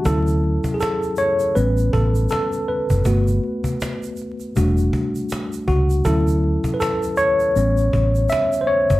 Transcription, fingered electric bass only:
X:1
M:4/4
L:1/16
Q:"Swing 16ths" 1/4=80
K:D
V:1 name="Fingered electric bass" clef=bass
D,,3 z4 z A,,,2 A,,,2 z3 F,,, | G,,,2 z6 E,,,2 z4 C,,2 | D,,3 z4 z A,,,2 A,,,2 z3 F,,, |]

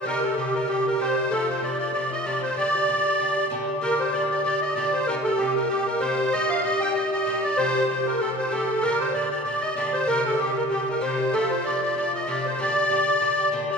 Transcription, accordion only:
X:1
M:4/4
L:1/8
Q:"Swing" 1/4=192
K:Gm
V:1 name="Accordion"
B A G B G B c2 | A c d d d e d c | d6 z2 | B c d d d e d c |
B A G B G B c2 | e f e g e e2 d | c2 c B A c A2 | B c d d d e d c |
B A G B G B c2 | A c d d d e d c | d6 z d |]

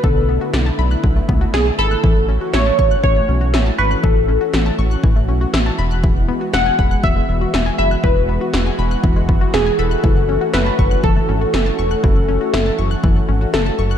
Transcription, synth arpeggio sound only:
X:1
M:4/4
L:1/16
Q:1/4=120
K:Emix
V:1 name="Synth arpeggio sound"
D, z B, F d a b f' D, A, B, F d a b f' | E, z C F e a c' f' E, A, C F e a c' f' | E, z C F e a c' f' E, A, C F e a b f' | E, z B, F e g b f' E, G, B, F e g b f' |
E, z B, F e g b f' E, G, B, F e g b f' | E, z C F e a c' f' E, A, C F e a c' f' | E, z C F e a c' f' E, A, C F e a c' f' |]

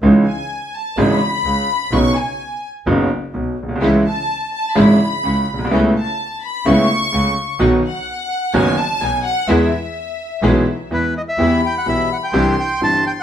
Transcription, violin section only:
X:1
M:4/4
L:1/8
Q:1/4=127
K:E
V:1 name="Violin section"
z g2 a b4 | c' g2 z4 z | z a2 a b4 | z a2 b c'4 |
z f3 g a g f | e6 z2 | [K:Em] b4 c'4 |]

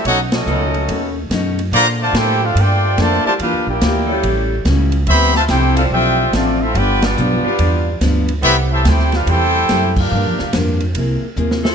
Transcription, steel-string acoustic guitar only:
X:1
M:4/4
L:1/8
Q:"Swing" 1/4=143
K:C
V:1 name="Steel-string acoustic guitar"
[B,,A,^C^D] z [B,,A,CD] z [B,,A,CD] z [B,,A,CD] z | [_B,DAc] z [B,DAc] z [B,DAc] z [B,DAc] z | [E,_B,DG] z [E,B,DG] z [A,,G,^CE] z [A,,G,CE] z | [D,F,CE] z [D,F,CE] z [D,F,CE] z [D,F,CE] z |
[G,,F,B,D] z [G,,F,B,D] z [G,,F,B,D] z [G,,F,B,D] z | [C,G,A,E] z [C,G,A,E] z [C,G,A,E] z [C,G,A,E] z | [G,,F,_B,D] z [G,,F,B,D] z [C,B,E^G] z [C,B,EG] z |]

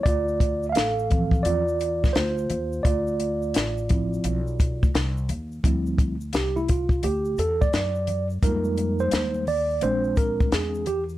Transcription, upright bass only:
X:1
M:4/4
L:1/8
Q:"Swing 16ths" 1/4=86
K:Ddor
V:1 name="Upright bass" clef=bass
D,,2 A,,,2 E,,2 D,, _E,, | D,,2 A,,,2 B,,,2 C,, _E,, | [K:Fmix] D,,2 C,,2 D,, =E,, ^F,,2 | F,,2 E,,2 B,,,2 =E,,2 |]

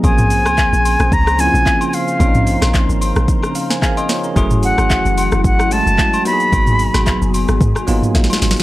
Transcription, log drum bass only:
X:1
M:4/4
L:1/16
Q:"Swing 16ths" 1/4=111
K:Abdor
V:1 name="Log drum bass" clef=bass
B,,,3 D,,2 B,,,2 B,,, D,,3 B,,, z4 | B,,,3 B,,,2 A,,,2 B,,, z8 | G,,,3 A,,,2 G,,,2 G,,, A,,,3 G,,, z4 | A,,,3 A,,,2 G,,,2 A,,, A,, z A,,, z B,,, z A,,, z |]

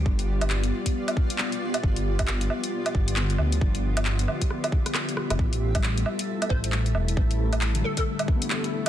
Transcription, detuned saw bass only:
X:1
M:4/4
L:1/16
Q:"Swing 16ths" 1/4=135
K:Gmix
V:1 name="Detuned saw bass" clef=bass
G,,,6 z8 z2 | G,,,6 z4 G,,,4 D,,2 | G,,,6 z8 z F,,, | A,,,6 z4 A,,,4 E,,,2 |
A,,,6 z8 z2 |]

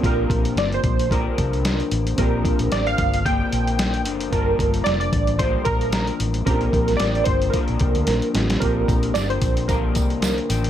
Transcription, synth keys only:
X:1
M:4/4
L:1/16
Q:"Swing 16ths" 1/4=112
K:Bb
V:1 name="Synth keys"
B4 d c3 B6 z2 | B4 d f3 g6 z2 | B4 d d3 c2 B4 z2 | B4 d2 c2 B6 z2 |
B4 d c3 B6 z2 |]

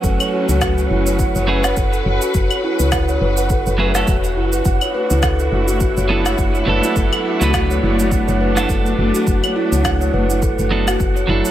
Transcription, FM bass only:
X:1
M:4/4
L:1/16
Q:"Swing 16ths" 1/4=104
K:Dlyd
V:1 name="FM bass" clef=bass
F,,, z2 C,,3 F,,,3 F,,,3 F,,,2 F,,, z | F,,, z2 C,,3 F,,,3 F,,,3 E,,,2 F,,,2 | F,,, z2 C,,3 F,,,3 F,,,3 F,,,2 F,,, z | F,,, z2 C,,3 F,,,3 F,,,3 F,,,2 F,,, z |
F,,, z2 C,,3 F,,,3 F,,,3 F,,,2 F,,, z |]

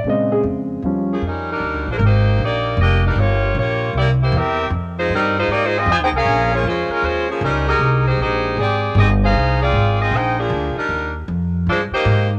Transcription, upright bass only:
X:1
M:4/4
L:1/8
Q:"Swing" 1/4=155
K:Ebmix
V:1 name="Upright bass" clef=bass
B,,2 F,,2 E,,2 F,,2 | [K:Eb] (3E,, D,, B,,, A,,,2 B,,,2 F,,,2 | G,,,2 B,,,2 C,,2 =E,,2 | F,,2 G,,2 A,,2 (3F,, E,, C,, |
B,,,2 F,, z E,,2 _D,,2 | C,,2 B,,,2 A,,,2 G,,,2 | C,,2 A,,,2 B,,,2 D,, z | E,,2 F,,2 G,, z A,,2 |]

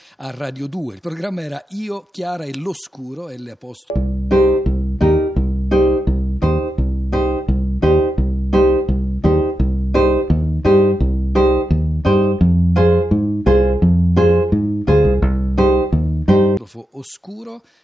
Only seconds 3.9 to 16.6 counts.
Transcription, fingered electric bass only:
X:1
M:4/4
L:1/8
Q:1/4=170
K:Cm
V:1 name="Fingered electric bass" clef=bass
C,,4 C,,2 E,, z | C,,4 C,,2 E,, z | C,,4 C,,2 E,, z | C,,4 C,,2 E,, z |
C,,4 E,,2 G,,2 | C,,4 E,,2 G,,2 | F,,4 A,,2 C,,2 | F,,4 A,,2 D,, C,, |
C,,4 E,,2 G,,2 |]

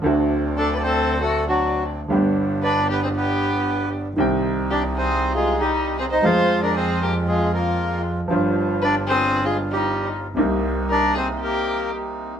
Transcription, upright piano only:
X:1
M:4/4
L:1/8
Q:1/4=116
K:Cm
V:1 name="Upright piano" clef=bass
[D,,D,=A,C^F]8 | [G,,,G,,D,G,=B,G]8 | [C,,C,E,Cg]8 | [F,,F,A,CA]8 |
[G,,,G,,F,G,F]8 | [C,,C,G,B,E]8 |]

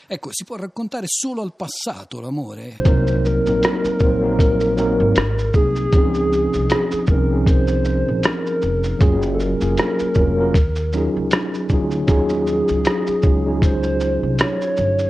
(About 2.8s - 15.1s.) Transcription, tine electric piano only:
X:1
M:4/4
L:1/16
Q:"Swing 16ths" 1/4=78
K:Ebdor
V:1 name="Tine electric piano"
[G,B,CEB]2 z [G,B,CEB]2 z [G,B,CEc] [G,B,CEB]2 z [G,B,CEB]2 z2 [G,B,CEA] z | [F,CDEA]4 z2 [F,CDEB] [F,CDEA]4- [F,CDEA] z4 | [G,B,DFA]2 z [G,B,DFA]2 z [G,B,DFB] [G,B,DFB] z2 [G,DEFA]3 z [G,DEFA] z | [G,DEFA]4 z2 [G,DEFA] [G,DEFA]4- [G,DEFA] z4 |]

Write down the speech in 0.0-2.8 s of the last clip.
Ecco, si può raccontare solo al passato l'amore?